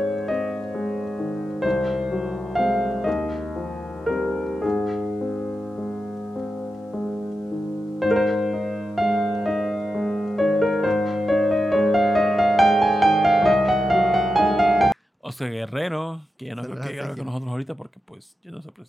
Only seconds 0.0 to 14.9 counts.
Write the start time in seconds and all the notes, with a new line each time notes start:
Already playing: G#2 G#3 C4 C5 C#5
0.28 C4 D#5
0.75 G#3
1.19 D#3
1.62 C2 C5
2.11 F#3
2.55 G#3 C4 F5
3.04 D#2 D#5
3.56 F3
4.06 G3 C4 A#4
4.62 G#2 G#4
5.21 C4
5.78 G#3
6.36 C4
6.93 G#3
7.51 D#3
8.02 G#2 C5
8.11 A#4
8.16 C5
8.53 D#4
8.98 G#3 F5
9.46 D#4 D#5
9.95 G#3
10.38 D#3 C#5
10.62 A#4
10.84 G#2 C5
11.28 D#4 C#5
11.51 D#5
11.72 G#3 C#5
11.94 F5
12.15 D#4 D#5
12.39 F5
12.59 G#3 G5
12.82 G#5
13.02 D#3 G5
13.25 F5
13.42 C2 D#5
13.68 F#5
13.90 F#3 F5
14.14 F#5
14.36 G#3 D#4 G#5
14.59 F5
14.81 C#2 G5